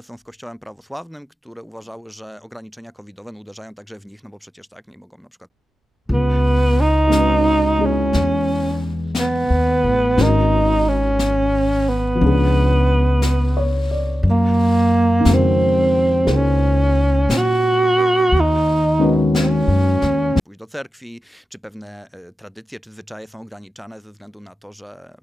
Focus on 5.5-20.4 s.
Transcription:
6.09 upright bass C#2, brush sweep
6.13 tenor saxophone B3
6.81 tenor saxophone D#4
7.07 grand piano G#3 D#4
7.12 grand piano C#4, brush sweep, snare, hi-hat pedal
7.18 grand piano B4
7.78 grand piano G#3 B3 E4 G#4
7.85 tenor saxophone C#4
8.13 upright bass E2, brush sweep, snare
9.15 brush sweep, snare, hi-hat pedal
9.20 tenor saxophone B3
9.50 upright bass D#2
9.84 upright bass A1
10.17 upright bass G#1, grand piano D#3 G#3 C#4 F#4 A#4, brush sweep, snare
10.22 tenor saxophone D#4
10.88 tenor saxophone C#4
11.19 brush sweep, snare, hi-hat pedal
11.89 tenor saxophone B3
12.15 grand piano F3 B3
12.20 upright bass C#2, grand piano C#4 D4, brush sweep
12.26 grand piano G#4
13.22 grand piano B4, brush sweep, snare, hi-hat pedal
13.57 grand piano C#5
13.91 grand piano D5
14.23 upright bass F#2, brush sweep
14.30 tenor saxophone A#3
15.20 grand piano D#3 G#3
15.25 upright bass F2, grand piano C#3 F#4, brush sweep, snare, hi-hat pedal
15.31 tenor saxophone C4, grand piano A#4
16.24 upright bass C#2, grand piano A#3 D#4 G#4 C5, brush sweep, snare
16.36 tenor saxophone C#4
17.29 upright bass A#2, brush sweep, snare, hi-hat pedal
17.37 tenor saxophone F#4
18.32 upright bass D#2, brush sweep
18.40 tenor saxophone D#4
18.99 grand piano D#3 G#3 C#4 F#4 B4
19.35 brush sweep, snare, hi-hat pedal
19.41 tenor saxophone C#4
19.68 upright bass F#2
20.02 upright bass D#2, snare
20.35 upright bass D2, grand piano F#3 B4, brush sweep, snare

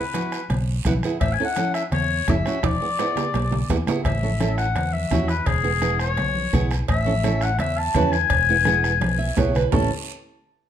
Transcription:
Already playing: oboe B4
0.14 nylon-string guitar B3 E4 F#4, bombo rim, cowbell, high conga, short guiro
0.32 bombo rim, short guiro
0.50 fingered electric bass B1, bombo rim, cowbell, high conga, low conga, long guiro
0.85 fingered electric bass B1, nylon-string guitar B3 E4 B4, bombo low, bombo rim, cowbell, high conga, low conga, short guiro
1.03 nylon-string guitar B3 E4 G#4, bombo rim, short guiro
1.20 fingered electric bass A1, oboe E5, bombo low, bombo rim, cowbell, long guiro
1.33 oboe G#5
1.40 nylon-string guitar C#4 E4 A4
1.45 oboe F#5
1.56 nylon-string guitar C#4 E4 A4, bombo rim, cowbell, high conga, short guiro
1.74 oboe E5, bombo rim, short guiro
1.92 fingered electric bass E2, oboe C#5, bombo rim, cowbell, high conga, low conga, long guiro
2.27 fingered electric bass F#1, nylon-string guitar C#4 E4 A4, oboe E5, bombo low, bombo rim, cowbell, high conga, low timbale, short guiro
2.46 nylon-string guitar C#4 E4 F#4, bombo rim, short guiro
2.63 fingered electric bass E1, oboe D5, bombo low, bombo rim, cowbell, high conga, high timbale, long guiro
2.81 nylon-string guitar B3 E4 G#4, high conga
2.99 nylon-string guitar B3 E4 G#4, bombo rim, cowbell, high timbale, short guiro
3.16 bombo rim, low conga, low timbale, short guiro
3.34 fingered electric bass B1, bombo rim, cowbell, low conga, low timbale, long guiro
3.51 low conga, low timbale
3.70 fingered electric bass E2, nylon-string guitar B3 E4 G#4, bombo low, bombo rim, cowbell, low timbale, short guiro
3.87 nylon-string guitar B3 E4 G#4, bombo rim, low conga, low timbale, short guiro
4.05 fingered electric bass A1, oboe E5, bombo low, bombo rim, cowbell, high conga, low conga, long guiro
4.23 nylon-string guitar C#4 E4 A4, high conga
4.40 nylon-string guitar C#4 E4 A4, bombo rim, high conga, short guiro
4.58 oboe F#5, bombo rim, short guiro
4.76 fingered electric bass E2, bombo rim, cowbell, high conga, low conga, long guiro
4.93 oboe E5, high conga
5.11 fingered electric bass E2, nylon-string guitar C#4 E4 F#4, bombo low, bombo rim, high conga, low timbale, short guiro
5.28 oboe B4, bombo rim, short guiro
5.46 fingered electric bass E1, oboe G#4, bombo low, bombo rim, cowbell, high conga, low conga, long guiro
5.63 nylon-string guitar B3 E4 G#4
5.81 nylon-string guitar B3 E4 G#4, bombo rim, high conga, short guiro
5.99 oboe C#5, bombo rim, short guiro
6.17 fingered electric bass B1, bombo rim, cowbell, high conga, low conga, long guiro
6.35 high conga
6.53 fingered electric bass B1, nylon-string guitar B3 E4 G#4, bombo low, bombo rim, high conga, low conga, short guiro
6.71 bombo rim, short guiro
6.88 fingered electric bass A1, oboe E5, bombo low, bombo rim, cowbell, high conga, long guiro
7.05 nylon-string guitar C#4 E4 A4, high conga
7.24 nylon-string guitar C#4 E4 A4, bombo rim, high conga, short guiro
7.41 oboe F#5, bombo rim, short guiro
7.59 fingered electric bass E2, oboe E5, bombo rim, cowbell, high conga, low conga, long guiro
7.78 oboe A5
7.94 fingered electric bass E2, nylon-string guitar C#4 E4 B4, bombo low, bombo rim, high conga, low conga, low timbale, short guiro
8.11 oboe G#5, bombo rim, short guiro
8.30 fingered electric bass E1, bombo low, bombo rim, cowbell, high conga, long guiro
8.49 nylon-string guitar B3 E4 G#4
8.65 nylon-string guitar B3 E4 G#4, bombo rim, high conga, short guiro
8.84 bombo rim, short guiro
9.01 fingered electric bass B1, bombo rim, cowbell, high conga, long guiro
9.19 nylon-string guitar E5
9.37 fingered electric bass B1, nylon-string guitar B3 E4 G#4 C#5, bombo low, bombo rim, low conga, low timbale, short guiro
9.54 nylon-string guitar B4, bombo rim, low conga, short guiro
9.72 fingered electric bass A1, nylon-string guitar C#4 E4 A4, oboe A5, bombo low, low conga, low timbale, long guiro

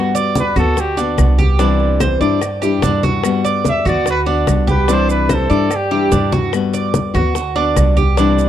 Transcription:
Already playing: upright bass G2, nylon-string guitar G3 B3 F#4, cuban tres F#4
0.15 cuban tres D5, high bongo, high conga, maracas
0.35 trumpet B4, high bongo, high conga, maracas
0.56 upright bass D2, nylon-string guitar B3 F#4, cuban tres F#4, trumpet A4, high bongo, high conga, low conga, claves, maracas
0.76 trumpet G4, muted nylon-string guitar stroke, high bongo, high conga, maracas
0.97 nylon-string guitar B3 F#4, cuban tres D4, high conga, maracas
1.18 upright bass C2, nylon-string guitar G3 B3 F#4, high bongo, low bongo, high conga, claves, maracas
1.38 cuban tres G4, high bongo, high conga, maracas
1.59 nylon-string guitar C3 E3 G3 D4 E4, cuban tres D4, high bongo, maracas
1.80 high bongo, high conga
2.00 cuban tres C5, high bongo, high conga, claves, maracas
2.21 upright bass G2, nylon-string guitar E3 G3 D4 E4, cuban tres D5, high conga, maracas
2.41 muted nylon-string guitar stroke, high bongo, high conga, claves, maracas
2.62 nylon-string guitar E3 G3 D4 E4, cuban tres G4, high bongo, high conga, maracas
2.82 upright bass G2, nylon-string guitar E3 G3 D4 E4, cuban tres D4, high bongo, low bongo, high conga, maracas
3.03 cuban tres F#4, high bongo, high conga, maracas
3.24 nylon-string guitar G3 B3 F#4, high bongo, high conga, claves, maracas
3.44 cuban tres D5, high bongo, high conga, maracas
3.64 high bongo, high conga, maracas
3.69 trumpet E5
3.85 upright bass D2, nylon-string guitar B3 F#4, cuban tres F#4, trumpet D5, high bongo, high conga, low conga, claves, maracas
4.06 muted nylon-string guitar stroke, high bongo, high conga, maracas
4.10 trumpet B4
4.26 nylon-string guitar B3 F#4, cuban tres D4, high conga
4.47 upright bass C2, nylon-string guitar G3 B3 F#4, high bongo, low bongo, high conga, claves, maracas
4.67 cuban tres G4, trumpet B4, high bongo, high conga, maracas
4.88 nylon-string guitar C3 E3 G3 D4 E4, cuban tres D4, trumpet C5, high bongo, high conga, maracas
5.09 trumpet B4, high bongo, high conga, maracas
5.29 cuban tres C5, high bongo, high conga, claves, maracas
5.34 trumpet A4
5.50 upright bass G2, nylon-string guitar E3 G3 D4 E4, cuban tres D5, high conga, maracas
5.70 muted nylon-string guitar stroke, high bongo, high conga, claves, maracas
5.76 trumpet G4
5.91 nylon-string guitar E3 G3 D4 E4, cuban tres G4, high bongo, high conga
6.11 upright bass G2, nylon-string guitar E3 G3 D4 E4, cuban tres D4, high bongo, high conga, maracas
6.32 cuban tres F#4, low bongo, high conga, maracas
6.53 nylon-string guitar G3 B3 F#4, high bongo, high conga, claves, maracas
6.73 cuban tres D5, high bongo, high conga, maracas
6.94 high bongo, high conga, maracas
7.14 upright bass D2, nylon-string guitar B3 F#4, cuban tres F#4, high bongo, high conga, low conga, claves, maracas
7.35 muted nylon-string guitar stroke, high bongo, high conga, maracas
7.56 nylon-string guitar B3 F#4, cuban tres D4, high conga
7.76 upright bass C2, nylon-string guitar G3 B3 F#4, high bongo, low bongo, high conga, claves, maracas
7.97 cuban tres G4, high bongo, high conga, maracas
8.17 nylon-string guitar C3 E3 G3 D4 E4, cuban tres D4, high bongo, high conga, maracas
8.38 high bongo, high conga, maracas

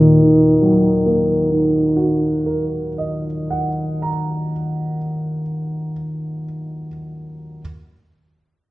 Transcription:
Already playing: grand piano D#2 A#2, french horn D#3
0.22 grand piano D#3
0.62 grand piano F#3
1.06 grand piano A#3
1.51 grand piano D#4
1.96 grand piano F#4
2.46 grand piano A#4
2.98 grand piano D#5
3.50 grand piano F#5
4.02 grand piano A#5

